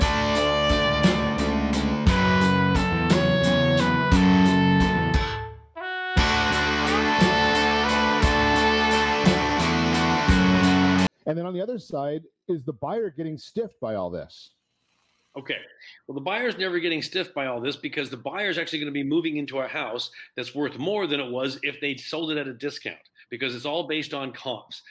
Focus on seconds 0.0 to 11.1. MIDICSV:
0, 0, Header, 1, 6, 480
1, 0, Start_track
1, 0, Key_signature, 2, "major"
1, 0, Tempo, 684151
1, 11, Time_signature, 6, 3, 24, 8
1, 7765, End_track
2, 0, Start_track
2, 0, Title_t, "Tonewheel organ"
2, 0, Program_c, 0, 16
2, 4350, Note_on_c, 0, 69, 60
2, 4353, Note_on_c, 0, 74, 62
2, 4354, Note_on_c, 0, 78, 59
2, 4357, Note_on_c, 0, 86, 68
2, 7197, Note_off_c, 0, 74, 0
2, 7199, Note_off_c, 0, 86, 0
2, 7227, Note_on_c, 0, 73, 62
2, 7234, Note_on_c, 0, 85, 72
2, 7765, Note_off_c, 0, 69, 0
2, 7765, Note_off_c, 0, 73, 0
2, 7765, Note_off_c, 0, 78, 0
2, 7765, Note_off_c, 0, 85, 0
2, 7765, End_track
3, 0, Start_track
3, 0, Title_t, "Trumpet"
3, 0, Program_c, 1, 56
3, 10, Note_on_c, 1, 74, 111
3, 1209, Note_off_c, 1, 74, 0
3, 1476, Note_on_c, 1, 71, 110
3, 1937, Note_on_c, 1, 69, 93
3, 1948, Note_off_c, 1, 71, 0
3, 2198, Note_on_c, 1, 73, 105
3, 2208, Note_off_c, 1, 69, 0
3, 2668, Note_on_c, 1, 71, 94
3, 2678, Note_off_c, 1, 73, 0
3, 2922, Note_on_c, 1, 69, 97
3, 2932, Note_off_c, 1, 71, 0
3, 3865, Note_off_c, 1, 69, 0
3, 4045, Note_on_c, 1, 64, 64
3, 4077, Note_on_c, 1, 66, 92
3, 4087, Note_off_c, 1, 64, 0
3, 4796, Note_off_c, 1, 66, 0
3, 4800, Note_on_c, 1, 69, 112
3, 5503, Note_on_c, 1, 71, 109
3, 5514, Note_off_c, 1, 69, 0
3, 5762, Note_on_c, 1, 69, 109
3, 5773, Note_off_c, 1, 71, 0
3, 6728, Note_off_c, 1, 69, 0
3, 6975, Note_on_c, 1, 66, 87
3, 7699, Note_on_c, 1, 69, 99
3, 7709, Note_off_c, 1, 66, 0
3, 7765, Note_off_c, 1, 69, 0
3, 7765, End_track
4, 0, Start_track
4, 0, Title_t, "Distorted electric guitar"
4, 0, Program_c, 2, 30
4, 12, Note_on_c, 2, 50, 91
4, 16, Note_on_c, 2, 57, 76
4, 20, Note_on_c, 2, 62, 97
4, 237, Note_off_c, 2, 50, 0
4, 239, Note_off_c, 2, 57, 0
4, 241, Note_off_c, 2, 62, 0
4, 254, Note_on_c, 2, 50, 79
4, 259, Note_on_c, 2, 57, 71
4, 468, Note_off_c, 2, 50, 0
4, 471, Note_off_c, 2, 57, 0
4, 493, Note_on_c, 2, 50, 71
4, 499, Note_on_c, 2, 57, 74
4, 708, Note_off_c, 2, 50, 0
4, 711, Note_off_c, 2, 57, 0
4, 736, Note_on_c, 2, 50, 64
4, 738, Note_on_c, 2, 57, 84
4, 949, Note_off_c, 2, 50, 0
4, 950, Note_off_c, 2, 57, 0
4, 977, Note_on_c, 2, 50, 68
4, 979, Note_on_c, 2, 57, 79
4, 1189, Note_off_c, 2, 50, 0
4, 1190, Note_off_c, 2, 57, 0
4, 1215, Note_on_c, 2, 50, 71
4, 1219, Note_on_c, 2, 57, 66
4, 1428, Note_off_c, 2, 50, 0
4, 1430, Note_off_c, 2, 57, 0
4, 1455, Note_on_c, 2, 42, 87
4, 1455, Note_on_c, 2, 49, 84
4, 1462, Note_on_c, 2, 54, 92
4, 1677, Note_off_c, 2, 42, 0
4, 1678, Note_off_c, 2, 49, 0
4, 1681, Note_off_c, 2, 54, 0
4, 1688, Note_on_c, 2, 42, 67
4, 1693, Note_on_c, 2, 49, 76
4, 1904, Note_off_c, 2, 42, 0
4, 1907, Note_off_c, 2, 49, 0
4, 1927, Note_on_c, 2, 42, 66
4, 1931, Note_on_c, 2, 49, 85
4, 2144, Note_off_c, 2, 42, 0
4, 2146, Note_off_c, 2, 49, 0
4, 2177, Note_on_c, 2, 42, 80
4, 2181, Note_on_c, 2, 49, 80
4, 2389, Note_off_c, 2, 42, 0
4, 2391, Note_off_c, 2, 49, 0
4, 2424, Note_on_c, 2, 42, 78
4, 2432, Note_on_c, 2, 49, 70
4, 2632, Note_off_c, 2, 42, 0
4, 2636, Note_off_c, 2, 49, 0
4, 2660, Note_on_c, 2, 42, 61
4, 2665, Note_on_c, 2, 49, 69
4, 2870, Note_off_c, 2, 42, 0
4, 2872, Note_off_c, 2, 49, 0
4, 2898, Note_on_c, 2, 42, 95
4, 2900, Note_on_c, 2, 49, 88
4, 2909, Note_on_c, 2, 54, 89
4, 3119, Note_off_c, 2, 42, 0
4, 3120, Note_off_c, 2, 49, 0
4, 3124, Note_off_c, 2, 54, 0
4, 3142, Note_on_c, 2, 42, 75
4, 3146, Note_on_c, 2, 49, 84
4, 3351, Note_off_c, 2, 42, 0
4, 3353, Note_off_c, 2, 49, 0
4, 3378, Note_on_c, 2, 49, 69
4, 3379, Note_on_c, 2, 42, 70
4, 3589, Note_off_c, 2, 42, 0
4, 3589, Note_off_c, 2, 49, 0
4, 4334, Note_on_c, 2, 50, 89
4, 4341, Note_on_c, 2, 57, 79
4, 4347, Note_on_c, 2, 62, 99
4, 4352, Note_on_c, 2, 66, 89
4, 4567, Note_off_c, 2, 66, 0
4, 4570, Note_on_c, 2, 66, 71
4, 4573, Note_off_c, 2, 62, 0
4, 4576, Note_on_c, 2, 62, 65
4, 4581, Note_off_c, 2, 57, 0
4, 4584, Note_on_c, 2, 57, 60
4, 4810, Note_off_c, 2, 50, 0
4, 4813, Note_on_c, 2, 50, 67
4, 4817, Note_off_c, 2, 57, 0
4, 4819, Note_on_c, 2, 57, 76
4, 4820, Note_off_c, 2, 62, 0
4, 4823, Note_on_c, 2, 62, 72
4, 4826, Note_off_c, 2, 66, 0
4, 4829, Note_on_c, 2, 66, 77
4, 5046, Note_off_c, 2, 66, 0
4, 5049, Note_on_c, 2, 66, 78
4, 5050, Note_off_c, 2, 62, 0
4, 5058, Note_on_c, 2, 62, 68
4, 5065, Note_off_c, 2, 57, 0
4, 5067, Note_on_c, 2, 57, 59
4, 5287, Note_off_c, 2, 50, 0
4, 5295, Note_on_c, 2, 50, 72
4, 5298, Note_off_c, 2, 57, 0
4, 5299, Note_off_c, 2, 62, 0
4, 5300, Note_on_c, 2, 57, 69
4, 5307, Note_on_c, 2, 62, 81
4, 5308, Note_off_c, 2, 66, 0
4, 5311, Note_on_c, 2, 66, 74
4, 5527, Note_off_c, 2, 66, 0
4, 5530, Note_on_c, 2, 66, 61
4, 5533, Note_off_c, 2, 62, 0
4, 5541, Note_on_c, 2, 62, 60
4, 5543, Note_off_c, 2, 57, 0
4, 5546, Note_on_c, 2, 57, 53
4, 5764, Note_off_c, 2, 50, 0
4, 5772, Note_on_c, 2, 50, 103
4, 5773, Note_off_c, 2, 57, 0
4, 5773, Note_off_c, 2, 62, 0
4, 5776, Note_on_c, 2, 57, 91
4, 5782, Note_on_c, 2, 62, 106
4, 5785, Note_off_c, 2, 66, 0
4, 5787, Note_on_c, 2, 66, 97
4, 6008, Note_off_c, 2, 66, 0
4, 6011, Note_on_c, 2, 66, 66
4, 6015, Note_off_c, 2, 62, 0
4, 6023, Note_on_c, 2, 62, 73
4, 6025, Note_off_c, 2, 57, 0
4, 6028, Note_on_c, 2, 57, 63
4, 6244, Note_off_c, 2, 50, 0
4, 6253, Note_on_c, 2, 50, 70
4, 6258, Note_off_c, 2, 62, 0
4, 6259, Note_off_c, 2, 57, 0
4, 6262, Note_on_c, 2, 57, 75
4, 6266, Note_on_c, 2, 62, 73
4, 6267, Note_off_c, 2, 66, 0
4, 6270, Note_on_c, 2, 66, 74
4, 6483, Note_off_c, 2, 66, 0
4, 6486, Note_on_c, 2, 66, 76
4, 6487, Note_off_c, 2, 62, 0
4, 6496, Note_on_c, 2, 62, 72
4, 6501, Note_off_c, 2, 57, 0
4, 6504, Note_on_c, 2, 57, 68
4, 6728, Note_off_c, 2, 50, 0
4, 6737, Note_on_c, 2, 50, 73
4, 6740, Note_off_c, 2, 57, 0
4, 6741, Note_off_c, 2, 62, 0
4, 6743, Note_on_c, 2, 57, 73
4, 6750, Note_on_c, 2, 62, 82
4, 6753, Note_off_c, 2, 66, 0
4, 6755, Note_on_c, 2, 66, 89
4, 6961, Note_off_c, 2, 66, 0
4, 6963, Note_on_c, 2, 66, 65
4, 6968, Note_off_c, 2, 62, 0
4, 6976, Note_on_c, 2, 62, 66
4, 6983, Note_off_c, 2, 57, 0
4, 6986, Note_on_c, 2, 57, 56
4, 7200, Note_off_c, 2, 62, 0
4, 7201, Note_off_c, 2, 50, 0
4, 7212, Note_on_c, 2, 42, 90
4, 7217, Note_on_c, 2, 49, 92
4, 7218, Note_on_c, 2, 54, 99
4, 7219, Note_off_c, 2, 57, 0
4, 7222, Note_on_c, 2, 57, 107
4, 7227, Note_off_c, 2, 66, 0
4, 7227, Note_on_c, 2, 61, 99
4, 7230, Note_on_c, 2, 66, 107
4, 7450, Note_off_c, 2, 66, 0
4, 7452, Note_on_c, 2, 66, 74
4, 7458, Note_off_c, 2, 61, 0
4, 7459, Note_off_c, 2, 57, 0
4, 7460, Note_on_c, 2, 61, 76
4, 7462, Note_on_c, 2, 57, 72
4, 7464, Note_off_c, 2, 54, 0
4, 7466, Note_on_c, 2, 54, 61
4, 7683, Note_off_c, 2, 54, 0
4, 7686, Note_on_c, 2, 54, 66
4, 7695, Note_off_c, 2, 57, 0
4, 7696, Note_off_c, 2, 49, 0
4, 7698, Note_on_c, 2, 57, 71
4, 7700, Note_off_c, 2, 61, 0
4, 7703, Note_on_c, 2, 61, 70
4, 7706, Note_off_c, 2, 66, 0
4, 7709, Note_on_c, 2, 66, 80
4, 7765, Note_off_c, 2, 42, 0
4, 7765, Note_off_c, 2, 54, 0
4, 7765, Note_off_c, 2, 57, 0
4, 7765, Note_off_c, 2, 61, 0
4, 7765, Note_off_c, 2, 66, 0
4, 7765, End_track
5, 0, Start_track
5, 0, Title_t, "Picked electric bass"
5, 0, Program_c, 3, 34
5, 7, Note_on_c, 3, 38, 109
5, 474, Note_off_c, 3, 38, 0
5, 593, Note_on_c, 3, 37, 86
5, 879, Note_off_c, 3, 37, 0
5, 960, Note_on_c, 3, 37, 86
5, 1336, Note_off_c, 3, 37, 0
5, 1443, Note_on_c, 3, 42, 103
5, 1911, Note_off_c, 3, 42, 0
5, 2040, Note_on_c, 3, 40, 80
5, 2323, Note_off_c, 3, 40, 0
5, 2397, Note_on_c, 3, 40, 82
5, 2774, Note_off_c, 3, 40, 0
5, 2888, Note_on_c, 3, 42, 110
5, 3354, Note_off_c, 3, 42, 0
5, 3476, Note_on_c, 3, 40, 82
5, 3574, Note_off_c, 3, 40, 0
5, 4325, Note_on_c, 3, 38, 98
5, 4512, Note_off_c, 3, 38, 0
5, 4562, Note_on_c, 3, 38, 77
5, 4937, Note_off_c, 3, 38, 0
5, 5040, Note_on_c, 3, 38, 84
5, 5230, Note_off_c, 3, 38, 0
5, 5277, Note_on_c, 3, 38, 70
5, 5654, Note_off_c, 3, 38, 0
5, 5768, Note_on_c, 3, 38, 94
5, 5955, Note_off_c, 3, 38, 0
5, 5997, Note_on_c, 3, 38, 84
5, 6375, Note_off_c, 3, 38, 0
5, 6481, Note_on_c, 3, 38, 95
5, 6671, Note_off_c, 3, 38, 0
5, 6722, Note_on_c, 3, 40, 79
5, 7099, Note_off_c, 3, 40, 0
5, 7211, Note_on_c, 3, 42, 105
5, 7398, Note_off_c, 3, 42, 0
5, 7446, Note_on_c, 3, 42, 89
5, 7765, Note_off_c, 3, 42, 0
5, 7765, End_track
6, 0, Start_track
6, 0, Title_t, "Drums"
6, 5, Note_on_c, 9, 42, 82
6, 9, Note_on_c, 9, 36, 96
6, 75, Note_off_c, 9, 42, 0
6, 80, Note_off_c, 9, 36, 0
6, 247, Note_on_c, 9, 42, 69
6, 317, Note_off_c, 9, 42, 0
6, 487, Note_on_c, 9, 42, 56
6, 489, Note_on_c, 9, 36, 71
6, 558, Note_off_c, 9, 42, 0
6, 559, Note_off_c, 9, 36, 0
6, 726, Note_on_c, 9, 42, 88
6, 730, Note_on_c, 9, 38, 99
6, 796, Note_off_c, 9, 42, 0
6, 801, Note_off_c, 9, 38, 0
6, 970, Note_on_c, 9, 42, 65
6, 1040, Note_off_c, 9, 42, 0
6, 1214, Note_on_c, 9, 42, 67
6, 1284, Note_off_c, 9, 42, 0
6, 1450, Note_on_c, 9, 36, 104
6, 1453, Note_on_c, 9, 42, 85
6, 1521, Note_off_c, 9, 36, 0
6, 1524, Note_off_c, 9, 42, 0
6, 1692, Note_on_c, 9, 42, 62
6, 1762, Note_off_c, 9, 42, 0
6, 1930, Note_on_c, 9, 36, 61
6, 1935, Note_on_c, 9, 42, 60
6, 2000, Note_off_c, 9, 36, 0
6, 2005, Note_off_c, 9, 42, 0
6, 2173, Note_on_c, 9, 42, 86
6, 2178, Note_on_c, 9, 38, 92
6, 2243, Note_off_c, 9, 42, 0
6, 2248, Note_off_c, 9, 38, 0
6, 2410, Note_on_c, 9, 42, 68
6, 2481, Note_off_c, 9, 42, 0
6, 2648, Note_on_c, 9, 42, 72
6, 2719, Note_off_c, 9, 42, 0
6, 2888, Note_on_c, 9, 36, 104
6, 2890, Note_on_c, 9, 42, 97
6, 2958, Note_off_c, 9, 36, 0
6, 2960, Note_off_c, 9, 42, 0
6, 3126, Note_on_c, 9, 42, 65
6, 3196, Note_off_c, 9, 42, 0
6, 3369, Note_on_c, 9, 36, 62
6, 3372, Note_on_c, 9, 42, 59
6, 3439, Note_off_c, 9, 36, 0
6, 3442, Note_off_c, 9, 42, 0
6, 3603, Note_on_c, 9, 49, 85
6, 3607, Note_on_c, 9, 36, 88
6, 3673, Note_off_c, 9, 49, 0
6, 3677, Note_off_c, 9, 36, 0
6, 4329, Note_on_c, 9, 49, 112
6, 4330, Note_on_c, 9, 36, 100
6, 4399, Note_off_c, 9, 49, 0
6, 4400, Note_off_c, 9, 36, 0
6, 4577, Note_on_c, 9, 42, 66
6, 4647, Note_off_c, 9, 42, 0
6, 4816, Note_on_c, 9, 42, 59
6, 4886, Note_off_c, 9, 42, 0
6, 5056, Note_on_c, 9, 42, 93
6, 5061, Note_on_c, 9, 38, 96
6, 5126, Note_off_c, 9, 42, 0
6, 5131, Note_off_c, 9, 38, 0
6, 5296, Note_on_c, 9, 42, 67
6, 5367, Note_off_c, 9, 42, 0
6, 5535, Note_on_c, 9, 42, 75
6, 5605, Note_off_c, 9, 42, 0
6, 5770, Note_on_c, 9, 42, 102
6, 5773, Note_on_c, 9, 36, 113
6, 5840, Note_off_c, 9, 42, 0
6, 5843, Note_off_c, 9, 36, 0
6, 6005, Note_on_c, 9, 42, 71
6, 6075, Note_off_c, 9, 42, 0
6, 6252, Note_on_c, 9, 42, 64
6, 6322, Note_off_c, 9, 42, 0
6, 6493, Note_on_c, 9, 42, 100
6, 6498, Note_on_c, 9, 38, 108
6, 6563, Note_off_c, 9, 42, 0
6, 6568, Note_off_c, 9, 38, 0
6, 6732, Note_on_c, 9, 42, 81
6, 6802, Note_off_c, 9, 42, 0
6, 6976, Note_on_c, 9, 42, 70
6, 7046, Note_off_c, 9, 42, 0
6, 7216, Note_on_c, 9, 36, 103
6, 7220, Note_on_c, 9, 42, 88
6, 7286, Note_off_c, 9, 36, 0
6, 7290, Note_off_c, 9, 42, 0
6, 7461, Note_on_c, 9, 42, 73
6, 7531, Note_off_c, 9, 42, 0
6, 7707, Note_on_c, 9, 42, 60
6, 7765, Note_off_c, 9, 42, 0
6, 7765, End_track
0, 0, End_of_file